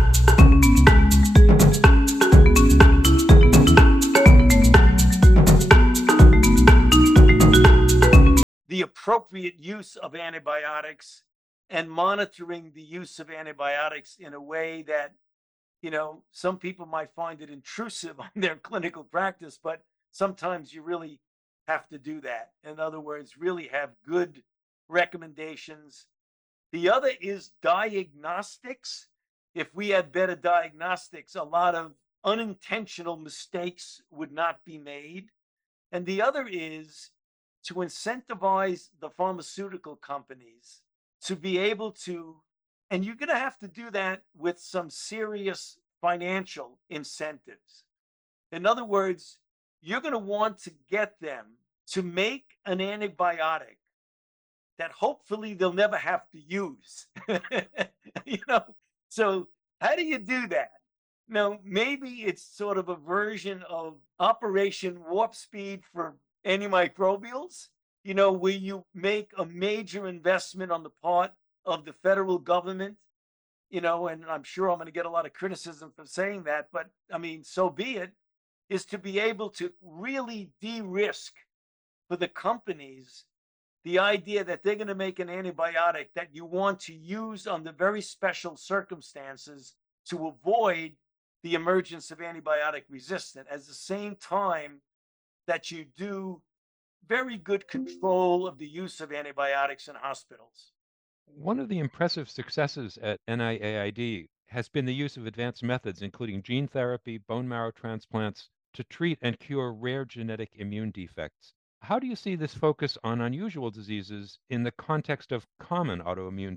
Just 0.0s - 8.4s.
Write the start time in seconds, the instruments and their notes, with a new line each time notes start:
Already playing: analog synth bass B1
0.14 cabasa
0.28 cross-stick, cabasa
0.38 analog synth bass C#2, marimba C#4, kick, mid tom, cabasa
0.52 marimba C#4
0.62 analog synth bass G#1, marimba B3, cabasa
0.77 analog synth bass C#2, cabasa
0.87 marimba G#3, kick, cross-stick, cabasa
1.11 analog synth bass C#2, cabasa
1.25 cabasa
1.35 marimba G#4, kick, cabasa
1.49 mid tom
1.60 analog synth bass G#1, mid tom, cabasa
1.74 cabasa
1.84 marimba C#4, kick, cross-stick, cabasa
2.08 cabasa
2.21 marimba F#4, cross-stick, cabasa
2.32 analog synth bass C#2, marimba G#4, kick, mid tom, cabasa
2.46 marimba B3
2.56 analog synth bass G#1, marimba C#4, cabasa
2.70 analog synth bass C#2, cabasa
2.80 marimba C#4, kick, cross-stick, cabasa
3.05 analog synth bass C#2, marimba E4, cabasa
3.19 cabasa
3.29 marimba G#4, kick, mid tom, cabasa
3.43 analog synth bass B1, marimba B3
3.53 marimba C#4, mid tom, cabasa
3.67 analog synth bass E2, marimba E4, cabasa
3.77 marimba C#4, kick, cross-stick, cabasa
4.02 cabasa
4.15 marimba C#5, cross-stick, cabasa
4.26 analog synth bass B1, marimba B3, kick, mid tom, cabasa
4.39 marimba B3
4.50 analog synth bass F#1, marimba A3, cabasa
4.64 analog synth bass B1, cabasa
4.74 marimba F#3, kick, cross-stick, cabasa
4.98 analog synth bass B1, cabasa
5.12 cabasa
5.23 marimba F#4, kick, cabasa
5.36 mid tom
5.47 analog synth bass F#1, mid tom, cabasa
5.61 cabasa
5.71 marimba B3, kick, cross-stick, cabasa
5.95 cabasa
6.09 marimba D#4, cross-stick, cabasa
6.19 analog synth bass B1, marimba F#4, kick, mid tom, cabasa
6.33 marimba A3
6.43 analog synth bass F#1, marimba B3, cabasa
6.57 analog synth bass B1, cabasa
6.67 marimba B3, kick, cross-stick, cabasa
6.92 analog synth bass B1, marimba D#4, cabasa
7.06 cabasa
7.16 marimba F#4, kick, mid tom, cabasa
7.29 analog synth bass A1, marimba A3
7.40 analog synth bass A1, marimba D#4, mid tom, cabasa
7.54 analog synth bass B1, marimba F#4, cabasa
7.64 marimba F#4, kick, cross-stick, cabasa
7.89 cabasa
8.02 marimba B4, cross-stick, cabasa
8.13 marimba C#4, kick, mid tom, cabasa
8.27 marimba C#4
8.37 analog synth bass G#1, marimba B3, cabasa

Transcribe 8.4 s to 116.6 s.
the appropriate use of antibiotics and monitoring the use of antibiotics in a way that, you know, some people might find it intrusive on their clinical practice, but sometimes you really have to do that. In other words, really have good recommendations. The other is diagnostics. If we had better diagnostics, a lot of unintentional mistakes would not be made. And the other is to incentivize the pharmaceutical companies to be able to, and you're going to have to do that with some serious financial incentives. In other words, you're going to want to get them to make an antibiotic that hopefully they'll never have to use. you know, so how do you do that? Now, maybe it's sort of a version of Operation Warp Speed for antimicrobials, you know, where you make a major investment on the part of the federal government, you know, and I'm sure I'm going to get a lot of criticism for saying that, but I mean, so be it, is to be able to really de risk for the companies the idea that they're going to make an antibiotic that you want to use under very special circumstances to avoid the emergence of antibiotic resistance at the same time that you do very good control of the use of antibiotics in hospitals. One of the impressive successes at NIAID has been the use of advanced methods, including gene therapy, bone marrow transplants, to treat and cure rare genetic immune defects. How do you see this focus on unusual diseases in the context of common autoimmune